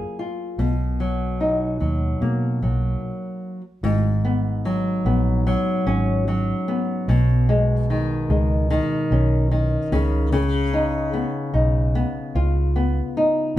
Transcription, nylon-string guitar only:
Already playing: F#3 A#3 F4 G#4
0.19 F4
0.59 B2
1.00 F#3
1.40 D#4
1.80 F#3
2.22 A#3
2.62 F#3
3.84 G#2
4.25 B3
4.65 F#3
5.06 B3
5.47 F#3
5.87 C#4
6.28 F#3
6.68 B3
7.09 B2
7.49 G#3
7.90 D#3
8.30 G#3
8.70 D#3
9.12 C#4
9.51 D#3
9.92 C#3
10.32 C#3
10.73 D#4
11.13 B3
11.54 D#4
11.95 B3
12.35 F4
12.76 B3
13.17 D#4

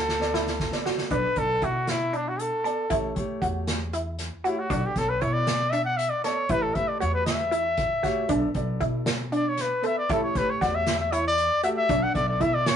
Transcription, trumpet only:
Already playing: A4
1.11 B4
1.38 A4
1.64 F#4
1.90 E4
2.16 D4
2.29 F#4
2.40 A4
4.46 E4
4.59 F#4
4.86 G4
4.98 A4
5.09 B4
5.21 C#5
5.33 D5
5.72 E5
5.85 F#5
5.97 E5
6.10 D5
6.24 C#5
6.51 B4
6.62 A4
6.75 E5
6.88 D5
7.01 C#5
7.14 B4
7.27 E5
9.36 D5
9.49 C#5
9.61 B4
9.86 E5
9.98 D5
10.12 A4
10.24 C#5
10.38 B4
10.50 C#5
10.62 D5
10.75 E5
11.00 E5
11.12 C#5
11.28 D5
11.64 E5
11.77 E5
12.03 F#5
12.15 D5
12.29 D5
12.42 E5
12.54 D5
12.67 C#5

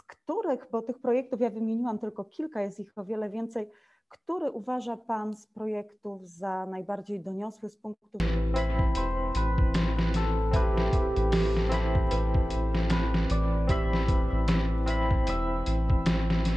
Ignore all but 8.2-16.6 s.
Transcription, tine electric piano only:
Already playing: C4 E4 B4
8.54 C4 E4
8.58 B5
10.51 C4 E4
10.56 B4
11.69 C4 E4
11.74 B5
13.67 C4 E4
13.72 B5
14.86 C4 E4
14.90 B5

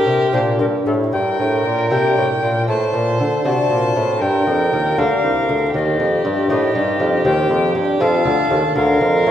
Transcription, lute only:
0.06 C3
0.33 A#2 A#3 D4 G4
0.59 G2
0.87 A2
1.13 G2
1.39 A2
1.65 A#2
1.91 C3 A#3 D4 G4
2.17 A2
2.43 A#2
2.68 A2
2.94 A#2
3.20 D3
3.45 C3 C4 D4 F#4
3.70 A#2
3.96 A2
4.22 G2
4.47 F2
4.72 D#2
4.98 D2 A#3 D4 G4
5.49 D2
5.74 D#2
6.00 F2
6.25 G2
6.50 A2 A#3 D#4 G4
6.75 G2
7.00 F2
7.25 D#2 C4 G4
7.50 F2
7.75 G2
8.00 F2 C4 F4 A4
8.25 D2
8.50 D#2
8.75 D2
9.01 F2
9.27 A2

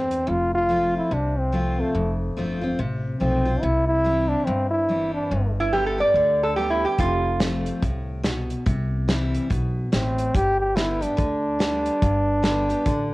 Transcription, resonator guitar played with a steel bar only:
5.60 E4
5.73 G4
5.87 A4
6.00 D5
6.43 A4
6.56 G4
6.70 E4
6.85 G4
7.00 F4

